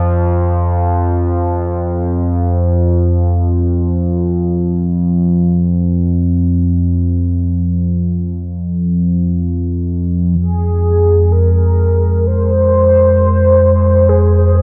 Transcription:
Already playing: synth drone F2 F3
10.39 synth drone F2 G#3, soft synth lead G#4
11.32 soft synth lead A#4
12.27 soft synth lead C5
14.09 soft synth lead G#4

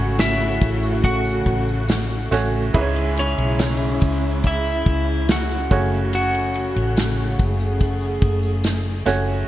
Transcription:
Already playing: upright piano C#3 A3 C#4 F#4 C#5, string section C#3 A3 F#4, lead electric guitar F#4 F#5
0.00 fingered electric bass G#1
0.19 lead electric guitar E4 E5, snare, ride, tambourine
0.61 fingered electric bass A1, kick, ride, tambourine
0.83 tambourine
1.03 lead electric guitar F#4 F#5, kick, ride, tambourine
1.25 tambourine
1.46 fingered electric bass A1, kick, ride
1.68 tambourine
1.89 snare, ride, tambourine
2.10 tambourine
2.31 fingered electric bass A1, upright piano A3 C#4 F#4 C#5, snare, ride, tambourine
2.74 fingered electric bass C#2, upright piano G#2 G#3 C#4 E4 B4, string section C#3 G#3 E4, kick, ride, tambourine
2.81 upright piano C#5
2.96 ride
3.17 lead electric guitar C#4 C#5, ride, tambourine
3.38 fingered electric bass B1, ride
3.59 snare, ride, tambourine
4.01 fingered electric bass C#2, kick, ride, tambourine
4.43 lead electric guitar E4 E5, kick, ride, tambourine
4.65 tambourine
4.86 fingered electric bass C#2, kick, ride
5.29 lead electric guitar F#4 F#5, snare, ride, tambourine
5.50 tambourine
5.71 fingered electric bass F#1, upright piano C#3 A3 C#4 F#4 C#5, string section A3 F#4, kick, ride, tambourine
6.13 lead electric guitar F#4 F#5, ride, tambourine
6.34 ride
6.54 ride, tambourine
6.76 fingered electric bass A1, ride
6.97 snare, ride, tambourine
7.39 fingered electric bass F#1, string section G#4, kick, ride, tambourine
7.60 tambourine
7.79 kick, ride, tambourine
8.01 tambourine
8.22 fingered electric bass F#1, kick, ride
8.43 tambourine
8.64 snare, ride, tambourine
9.06 fingered electric bass F#1, upright piano A3 C#4 F#4 C#5, snare, ride, tambourine

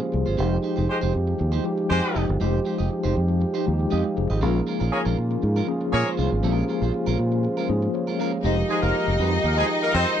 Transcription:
Already playing: french horn section C#3 G#3 F4 C5, tine electric piano F3 A#3 C#4 G4 G#4
0.01 muted clean electric guitar stroke
0.12 fingered electric bass C2, muted clean electric guitar stroke
0.26 fingered electric bass G1, clean electric guitar G#3 C#4 F4 C5
0.37 fingered electric bass F1, tine electric piano F3 G#3 D#4 G4, french horn section F3 D#4 G4, clean electric guitar G#3 D#4 G4 C5
0.63 clean electric guitar G#3 D#4 G4 C5
0.76 fingered electric bass F1, clean electric guitar G#3 D#4 G4 C5
0.88 horn section G#3 G4 C5, muted clean electric guitar stroke
1.01 fingered electric bass F1, clean electric guitar G#3 D#4 G4 C5
1.14 fingered electric bass F2, muted clean electric guitar stroke
1.27 muted clean electric guitar stroke
1.39 fingered electric bass D#2, muted clean electric guitar stroke
1.52 clean electric guitar G#3 D#4 G4 C5
1.64 tine electric piano F3 G#3 D#4 G4, muted clean electric guitar stroke
1.78 muted clean electric guitar stroke
1.90 fingered electric bass F2, horn section G#3 G4 C5, muted clean electric guitar stroke
2.03 clean electric guitar G#3 D#4 G4 D#5
2.14 fingered electric bass F1, clean electric guitar G#3 D#4 G4 D#5
2.28 fingered electric bass G1, muted clean electric guitar stroke
2.39 fingered electric bass F1, tine electric piano F3 G#3 D#4 G4, clean electric guitar G#3 D#4 G4 C5, french horn section G4
2.65 clean electric guitar G#3 D#4 G4 C5
2.78 fingered electric bass F1, clean electric guitar G#3 D#4 G4 D#5
2.90 muted clean electric guitar stroke
3.04 fingered electric bass F1, clean electric guitar G#3 D#4 G4 C5
3.15 fingered electric bass F2, muted clean electric guitar stroke
3.29 muted clean electric guitar stroke
3.41 muted clean electric guitar stroke
3.54 clean electric guitar G#3 D#4 G4 C5
3.66 fingered electric bass D#2, tine electric piano F3 G#3 D#4 F4
3.73 tine electric piano G4
3.79 muted clean electric guitar stroke
3.90 fingered electric bass F2, clean electric guitar G#3 D#4 G4 D#5, tine electric piano C5 F5
4.04 muted clean electric guitar stroke
4.17 fingered electric bass F1, tine electric piano D#4 G#4, muted clean electric guitar stroke
4.30 fingered electric bass G#1, clean electric guitar G#3 D#4 G4 D#5
4.41 fingered electric bass A#1, french horn section C#3 G#3 A#3 F4, tine electric piano F3 A#3 C#4 G#4, clean electric guitar G#3 C#4 F4 A#4
4.67 clean electric guitar G#3 C#4 F4 A#4
4.80 fingered electric bass A#1, clean electric guitar G#3 C#4 F4 A#4
4.92 horn section A#3 G#4 C#5, muted clean electric guitar stroke
5.05 fingered electric bass A#1, clean electric guitar G#3 C#4 F4 A#4
5.18 fingered electric bass A#2, muted clean electric guitar stroke
5.31 muted clean electric guitar stroke
5.42 fingered electric bass G#2, muted clean electric guitar stroke
5.56 clean electric guitar G#3 C#4 F4 A#4
5.67 tine electric piano F3 A#3 C#4 G#4, muted clean electric guitar stroke
5.81 muted clean electric guitar stroke
5.93 fingered electric bass A#2, horn section A#3 G#4 C#5, muted clean electric guitar stroke
6.06 clean electric guitar G#3 C#4 F4 C5
6.17 fingered electric bass C2, clean electric guitar G#3 C#4 F4 C5
6.31 fingered electric bass G#1, muted clean electric guitar stroke
6.42 fingered electric bass A#1, tine electric piano F3 A#3 C#4 G4, clean electric guitar G#3 C#4 F4 A#4, french horn section C5
6.50 tine electric piano G#4
6.68 clean electric guitar G#3 C#4 F4 A#4
6.82 fingered electric bass A#1, clean electric guitar G#3 C#4 F4 C5
6.93 muted clean electric guitar stroke
7.06 fingered electric bass A#1, clean electric guitar G#3 C#4 F4 A#4
7.18 fingered electric bass A#2, muted clean electric guitar stroke
7.32 muted clean electric guitar stroke
7.44 muted clean electric guitar stroke
7.57 clean electric guitar G#3 C#4 F4 A#4
7.68 fingered electric bass G#2, tine electric piano F3 A#3 C#4 G#4, muted clean electric guitar stroke
7.82 muted clean electric guitar stroke
7.94 tine electric piano G#4 C#5, muted clean electric guitar stroke
8.07 clean electric guitar G#3 C#4 F4 A#4
8.19 clean electric guitar G#3 C#4 F4 A#4, tine electric piano C5 F5
8.32 muted clean electric guitar stroke
8.43 fingered electric bass F1, french horn section D#3 G#3 F4 G4, tine electric piano F3 G#3 D#4 G4, clean electric guitar G#3 D#4 G4 C5, string section D#4 D#5
8.58 muted clean electric guitar stroke
8.69 horn section G#3 G#4, clean electric guitar G#3 D#4 G4 C5
8.82 fingered electric bass F1, clean electric guitar G#3 D#4 G4 C5, horn section A#3 A#4
9.07 fingered electric bass F1, muted clean electric guitar stroke
9.19 fingered electric bass F2, clean electric guitar G#3 D#4 G4 C5
9.32 muted clean electric guitar stroke
9.44 fingered electric bass D#2, horn section A#3 A#4, muted clean electric guitar stroke
9.57 horn section G#3 G#4, clean electric guitar G#3 D#4 G4 C5
9.69 clean electric guitar G#3 D#4 G4 D#5
9.82 horn section A#3 A#4, muted clean electric guitar stroke
9.94 fingered electric bass F2, horn section C4 C5
10.08 muted clean electric guitar stroke

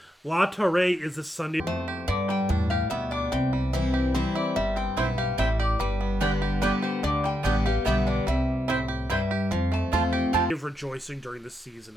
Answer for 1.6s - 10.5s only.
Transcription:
Already playing: upright bass F2, five-string banjo F4 G4
1.67 steel-string acoustic guitar F2, five-string banjo A3, resonator guitar played with a steel bar C5
1.88 five-string banjo G4
2.08 steel-string acoustic guitar G2, upright bass G2, five-string banjo D3, resonator guitar played with a steel bar D5
2.29 five-string banjo G3, resonator guitar played with a steel bar G5
2.49 upright bass E2, steel-string acoustic guitar A2, five-string banjo D4
2.70 five-string banjo G4, resonator guitar played with a steel bar F5
2.90 upright bass D2, steel-string acoustic guitar B2, five-string banjo B3, resonator guitar played with a steel bar E5
3.11 five-string banjo D4, resonator guitar played with a steel bar D5
3.32 upright bass C2, steel-string acoustic guitar C3, five-string banjo E3, resonator guitar played with a steel bar G5
3.53 five-string banjo G3
3.73 steel-string acoustic guitar E3 G3 C4 E4, five-string banjo E4
3.94 five-string banjo G4
4.15 steel-string acoustic guitar E3 G3 C4 E4, five-string banjo C4, resonator guitar played with a steel bar C5
4.35 five-string banjo E4, resonator guitar played with a steel bar D5
4.56 upright bass G1, steel-string acoustic guitar G2, five-string banjo G3, resonator guitar played with a steel bar E5
4.76 five-string banjo C4, resonator guitar played with a steel bar G5
4.97 upright bass B1, steel-string acoustic guitar B3, mandolin C4 E4 C5 G5, five-string banjo E4
5.18 five-string banjo G4, resonator guitar played with a steel bar F5
5.38 upright bass A1, steel-string acoustic guitar A2, five-string banjo G3, mandolin C4 E4 C5 G5, resonator guitar played with a steel bar E5
5.60 five-string banjo G4, resonator guitar played with a steel bar D5
5.79 upright bass G1, steel-string acoustic guitar G2, five-string banjo G3, resonator guitar played with a steel bar B4
6.01 five-string banjo B3
6.20 steel-string acoustic guitar D3 G3 B3 G4, mandolin B3 G4 D5 G5, five-string banjo D4
6.42 five-string banjo G4
6.61 steel-string acoustic guitar D3 G3 B3 G4, five-string banjo G3, mandolin B3 G4 D5 G5, resonator guitar played with a steel bar B4
6.82 five-string banjo G4, resonator guitar played with a steel bar C5
7.03 upright bass D2, five-string banjo D3, steel-string acoustic guitar D3, resonator guitar played with a steel bar D5
7.24 five-string banjo G3, resonator guitar played with a steel bar G5
7.43 upright bass A1, steel-string acoustic guitar D3 G3 B3 G4, mandolin B3 G4 D5 G5, five-string banjo D4
7.66 steel-string acoustic guitar B3 G4, five-string banjo G4, resonator guitar played with a steel bar F5
7.85 upright bass B1, steel-string acoustic guitar D3 G3 B3 G4, mandolin B3 G4 D5 G5, five-string banjo B3, resonator guitar played with a steel bar E5
8.07 five-string banjo D4, resonator guitar played with a steel bar D5
8.27 upright bass C2, steel-string acoustic guitar C3, five-string banjo G3, resonator guitar played with a steel bar E5
8.68 steel-string acoustic guitar A2, mandolin C4 E4 C5 G5, five-string banjo E4
8.88 five-string banjo G4
9.10 steel-string acoustic guitar G2, five-string banjo G3, mandolin C4 E4 C5 G5, resonator guitar played with a steel bar E5
9.31 five-string banjo G4
9.51 upright bass F2, steel-string acoustic guitar F2, five-string banjo F3, resonator guitar played with a steel bar F5
9.72 five-string banjo A3, resonator guitar played with a steel bar A5
9.92 upright bass E2, steel-string acoustic guitar A3 C4 F4, mandolin C4 F4 C5 A5, five-string banjo F4
10.13 five-string banjo G4, resonator guitar played with a steel bar G5
10.33 upright bass F2, steel-string acoustic guitar F3 A3 C4 F4, mandolin C4 F4 C5 A5, five-string banjo C4, resonator guitar played with a steel bar F5

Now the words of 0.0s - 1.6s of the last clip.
La Laetare is a Sunday